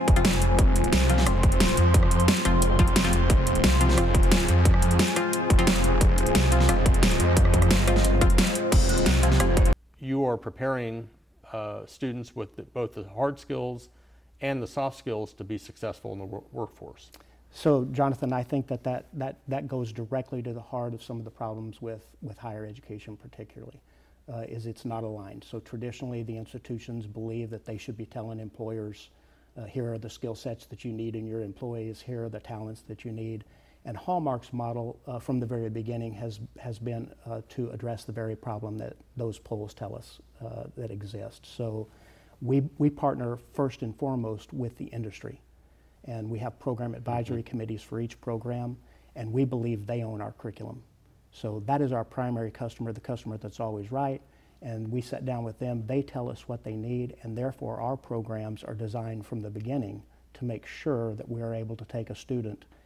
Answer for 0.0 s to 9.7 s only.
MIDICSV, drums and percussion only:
0, 0, Header, 1, 2, 480
1, 0, Start_track
1, 0, Key_signature, -4, "minor"
1, 0, Tempo, 338983
1, 831, Time_signature, 4, 2, 24, 8
1, 13775, End_track
2, 0, Start_track
2, 0, Title_t, "Drums"
2, 110, Note_on_c, 9, 36, 115
2, 111, Note_on_c, 9, 42, 69
2, 230, Note_off_c, 9, 42, 0
2, 230, Note_on_c, 9, 42, 37
2, 251, Note_off_c, 9, 36, 0
2, 350, Note_off_c, 9, 42, 0
2, 350, Note_on_c, 9, 38, 127
2, 350, Note_on_c, 9, 42, 99
2, 470, Note_off_c, 9, 42, 0
2, 470, Note_on_c, 9, 42, 37
2, 491, Note_off_c, 9, 38, 0
2, 590, Note_off_c, 9, 42, 0
2, 590, Note_on_c, 9, 42, 72
2, 732, Note_off_c, 9, 42, 0
2, 830, Note_on_c, 9, 36, 126
2, 830, Note_on_c, 9, 42, 90
2, 972, Note_off_c, 9, 36, 0
2, 972, Note_off_c, 9, 42, 0
2, 1071, Note_on_c, 9, 42, 66
2, 1191, Note_off_c, 9, 42, 0
2, 1191, Note_on_c, 9, 42, 36
2, 1311, Note_off_c, 9, 42, 0
2, 1311, Note_on_c, 9, 38, 127
2, 1311, Note_on_c, 9, 42, 96
2, 1452, Note_off_c, 9, 38, 0
2, 1452, Note_off_c, 9, 42, 0
2, 1551, Note_on_c, 9, 42, 66
2, 1671, Note_on_c, 9, 38, 39
2, 1692, Note_off_c, 9, 42, 0
2, 1792, Note_on_c, 9, 37, 59
2, 1792, Note_on_c, 9, 42, 96
2, 1812, Note_off_c, 9, 38, 0
2, 1933, Note_off_c, 9, 37, 0
2, 1933, Note_off_c, 9, 42, 0
2, 2030, Note_on_c, 9, 42, 67
2, 2031, Note_on_c, 9, 36, 114
2, 2152, Note_off_c, 9, 42, 0
2, 2152, Note_on_c, 9, 42, 38
2, 2172, Note_off_c, 9, 36, 0
2, 2271, Note_off_c, 9, 42, 0
2, 2271, Note_on_c, 9, 38, 127
2, 2271, Note_on_c, 9, 42, 93
2, 2391, Note_off_c, 9, 42, 0
2, 2391, Note_on_c, 9, 42, 38
2, 2412, Note_off_c, 9, 38, 0
2, 2512, Note_off_c, 9, 42, 0
2, 2512, Note_on_c, 9, 42, 63
2, 2653, Note_off_c, 9, 42, 0
2, 2751, Note_on_c, 9, 36, 125
2, 2751, Note_on_c, 9, 42, 87
2, 2871, Note_on_c, 9, 37, 35
2, 2892, Note_off_c, 9, 36, 0
2, 2893, Note_off_c, 9, 42, 0
2, 2991, Note_on_c, 9, 42, 65
2, 3012, Note_off_c, 9, 37, 0
2, 3111, Note_off_c, 9, 42, 0
2, 3111, Note_on_c, 9, 42, 37
2, 3231, Note_off_c, 9, 42, 0
2, 3231, Note_on_c, 9, 38, 127
2, 3231, Note_on_c, 9, 42, 92
2, 3350, Note_off_c, 9, 42, 0
2, 3350, Note_on_c, 9, 42, 37
2, 3372, Note_off_c, 9, 38, 0
2, 3471, Note_off_c, 9, 42, 0
2, 3471, Note_on_c, 9, 37, 35
2, 3471, Note_on_c, 9, 42, 65
2, 3612, Note_off_c, 9, 37, 0
2, 3612, Note_off_c, 9, 42, 0
2, 3710, Note_on_c, 9, 42, 90
2, 3852, Note_off_c, 9, 42, 0
2, 3951, Note_on_c, 9, 36, 115
2, 3951, Note_on_c, 9, 42, 66
2, 4071, Note_off_c, 9, 42, 0
2, 4071, Note_on_c, 9, 42, 36
2, 4092, Note_off_c, 9, 36, 0
2, 4191, Note_off_c, 9, 42, 0
2, 4191, Note_on_c, 9, 38, 127
2, 4191, Note_on_c, 9, 42, 95
2, 4311, Note_off_c, 9, 42, 0
2, 4311, Note_on_c, 9, 42, 35
2, 4332, Note_off_c, 9, 38, 0
2, 4431, Note_off_c, 9, 42, 0
2, 4431, Note_on_c, 9, 42, 63
2, 4573, Note_off_c, 9, 42, 0
2, 4671, Note_on_c, 9, 36, 118
2, 4671, Note_on_c, 9, 42, 87
2, 4812, Note_off_c, 9, 36, 0
2, 4812, Note_off_c, 9, 42, 0
2, 4911, Note_on_c, 9, 42, 66
2, 5031, Note_off_c, 9, 42, 0
2, 5031, Note_on_c, 9, 42, 37
2, 5151, Note_off_c, 9, 42, 0
2, 5151, Note_on_c, 9, 38, 123
2, 5151, Note_on_c, 9, 42, 93
2, 5293, Note_off_c, 9, 38, 0
2, 5293, Note_off_c, 9, 42, 0
2, 5391, Note_on_c, 9, 42, 64
2, 5511, Note_on_c, 9, 38, 36
2, 5532, Note_off_c, 9, 42, 0
2, 5630, Note_on_c, 9, 37, 55
2, 5630, Note_on_c, 9, 42, 92
2, 5652, Note_off_c, 9, 38, 0
2, 5772, Note_off_c, 9, 37, 0
2, 5772, Note_off_c, 9, 42, 0
2, 5869, Note_on_c, 9, 36, 107
2, 5871, Note_on_c, 9, 42, 66
2, 5991, Note_off_c, 9, 42, 0
2, 5991, Note_on_c, 9, 42, 37
2, 6011, Note_off_c, 9, 36, 0
2, 6111, Note_off_c, 9, 42, 0
2, 6111, Note_on_c, 9, 38, 127
2, 6111, Note_on_c, 9, 42, 93
2, 6231, Note_off_c, 9, 42, 0
2, 6231, Note_on_c, 9, 42, 36
2, 6252, Note_off_c, 9, 38, 0
2, 6350, Note_off_c, 9, 42, 0
2, 6350, Note_on_c, 9, 42, 67
2, 6492, Note_off_c, 9, 42, 0
2, 6589, Note_on_c, 9, 36, 116
2, 6590, Note_on_c, 9, 42, 94
2, 6710, Note_on_c, 9, 37, 33
2, 6731, Note_off_c, 9, 36, 0
2, 6732, Note_off_c, 9, 42, 0
2, 6830, Note_on_c, 9, 42, 68
2, 6852, Note_off_c, 9, 37, 0
2, 6950, Note_off_c, 9, 42, 0
2, 6950, Note_on_c, 9, 42, 38
2, 7070, Note_off_c, 9, 42, 0
2, 7070, Note_on_c, 9, 38, 123
2, 7070, Note_on_c, 9, 42, 94
2, 7190, Note_off_c, 9, 42, 0
2, 7190, Note_on_c, 9, 42, 37
2, 7212, Note_off_c, 9, 38, 0
2, 7311, Note_off_c, 9, 42, 0
2, 7311, Note_on_c, 9, 37, 32
2, 7311, Note_on_c, 9, 42, 68
2, 7452, Note_off_c, 9, 37, 0
2, 7452, Note_off_c, 9, 42, 0
2, 7551, Note_on_c, 9, 42, 89
2, 7692, Note_off_c, 9, 42, 0
2, 7790, Note_on_c, 9, 36, 102
2, 7791, Note_on_c, 9, 42, 69
2, 7911, Note_off_c, 9, 42, 0
2, 7911, Note_on_c, 9, 42, 38
2, 7931, Note_off_c, 9, 36, 0
2, 8031, Note_off_c, 9, 42, 0
2, 8031, Note_on_c, 9, 38, 127
2, 8031, Note_on_c, 9, 42, 101
2, 8150, Note_off_c, 9, 42, 0
2, 8150, Note_on_c, 9, 42, 37
2, 8172, Note_off_c, 9, 38, 0
2, 8270, Note_off_c, 9, 42, 0
2, 8270, Note_on_c, 9, 42, 66
2, 8412, Note_off_c, 9, 42, 0
2, 8510, Note_on_c, 9, 36, 112
2, 8511, Note_on_c, 9, 42, 96
2, 8652, Note_off_c, 9, 36, 0
2, 8652, Note_off_c, 9, 42, 0
2, 8751, Note_on_c, 9, 42, 72
2, 8871, Note_off_c, 9, 42, 0
2, 8871, Note_on_c, 9, 42, 40
2, 8991, Note_off_c, 9, 42, 0
2, 8991, Note_on_c, 9, 38, 114
2, 8991, Note_on_c, 9, 42, 98
2, 9133, Note_off_c, 9, 38, 0
2, 9133, Note_off_c, 9, 42, 0
2, 9231, Note_on_c, 9, 42, 69
2, 9351, Note_on_c, 9, 38, 35
2, 9372, Note_off_c, 9, 42, 0
2, 9471, Note_on_c, 9, 37, 55
2, 9471, Note_on_c, 9, 42, 94
2, 9493, Note_off_c, 9, 38, 0
2, 9613, Note_off_c, 9, 37, 0
2, 9613, Note_off_c, 9, 42, 0
2, 9711, Note_on_c, 9, 36, 105
2, 9712, Note_on_c, 9, 42, 72
2, 9831, Note_off_c, 9, 42, 0
2, 9831, Note_on_c, 9, 42, 37
2, 9852, Note_off_c, 9, 36, 0
2, 9951, Note_off_c, 9, 42, 0
2, 9951, Note_on_c, 9, 38, 119
2, 9951, Note_on_c, 9, 42, 101
2, 10072, Note_off_c, 9, 42, 0
2, 10072, Note_on_c, 9, 42, 37
2, 10093, Note_off_c, 9, 38, 0
2, 10192, Note_off_c, 9, 42, 0
2, 10192, Note_on_c, 9, 42, 67
2, 10334, Note_off_c, 9, 42, 0
2, 10430, Note_on_c, 9, 36, 118
2, 10432, Note_on_c, 9, 42, 99
2, 10552, Note_on_c, 9, 37, 35
2, 10572, Note_off_c, 9, 36, 0
2, 10573, Note_off_c, 9, 42, 0
2, 10670, Note_on_c, 9, 36, 65
2, 10672, Note_on_c, 9, 42, 73
2, 10693, Note_off_c, 9, 37, 0
2, 10791, Note_off_c, 9, 42, 0
2, 10791, Note_on_c, 9, 37, 36
2, 10791, Note_on_c, 9, 42, 42
2, 10812, Note_off_c, 9, 36, 0
2, 10912, Note_off_c, 9, 42, 0
2, 10912, Note_on_c, 9, 38, 121
2, 10912, Note_on_c, 9, 42, 97
2, 10933, Note_off_c, 9, 37, 0
2, 11053, Note_off_c, 9, 38, 0
2, 11053, Note_off_c, 9, 42, 0
2, 11151, Note_on_c, 9, 37, 37
2, 11151, Note_on_c, 9, 42, 71
2, 11271, Note_on_c, 9, 38, 35
2, 11293, Note_off_c, 9, 37, 0
2, 11293, Note_off_c, 9, 42, 0
2, 11392, Note_on_c, 9, 42, 94
2, 11413, Note_off_c, 9, 38, 0
2, 11533, Note_off_c, 9, 42, 0
2, 11630, Note_on_c, 9, 36, 106
2, 11632, Note_on_c, 9, 42, 68
2, 11752, Note_off_c, 9, 42, 0
2, 11752, Note_on_c, 9, 42, 39
2, 11772, Note_off_c, 9, 36, 0
2, 11871, Note_off_c, 9, 42, 0
2, 11871, Note_on_c, 9, 38, 119
2, 11871, Note_on_c, 9, 42, 103
2, 11992, Note_off_c, 9, 42, 0
2, 11992, Note_on_c, 9, 42, 39
2, 12012, Note_off_c, 9, 38, 0
2, 12111, Note_off_c, 9, 42, 0
2, 12111, Note_on_c, 9, 42, 72
2, 12253, Note_off_c, 9, 42, 0
2, 12350, Note_on_c, 9, 36, 121
2, 12351, Note_on_c, 9, 42, 98
2, 12351, Note_on_c, 9, 49, 79
2, 12491, Note_off_c, 9, 36, 0
2, 12493, Note_off_c, 9, 42, 0
2, 12493, Note_off_c, 9, 49, 0
2, 12591, Note_on_c, 9, 42, 71
2, 12711, Note_off_c, 9, 42, 0
2, 12711, Note_on_c, 9, 42, 41
2, 12831, Note_off_c, 9, 42, 0
2, 12831, Note_on_c, 9, 38, 126
2, 12831, Note_on_c, 9, 42, 99
2, 12972, Note_off_c, 9, 38, 0
2, 12972, Note_off_c, 9, 42, 0
2, 13071, Note_on_c, 9, 42, 71
2, 13192, Note_on_c, 9, 38, 36
2, 13213, Note_off_c, 9, 42, 0
2, 13311, Note_on_c, 9, 37, 59
2, 13311, Note_on_c, 9, 42, 95
2, 13333, Note_off_c, 9, 38, 0
2, 13452, Note_off_c, 9, 37, 0
2, 13452, Note_off_c, 9, 42, 0
2, 13550, Note_on_c, 9, 36, 109
2, 13551, Note_on_c, 9, 42, 70
2, 13671, Note_off_c, 9, 42, 0
2, 13671, Note_on_c, 9, 42, 40
2, 13692, Note_off_c, 9, 36, 0
2, 13775, Note_off_c, 9, 42, 0
2, 13775, End_track
0, 0, End_of_file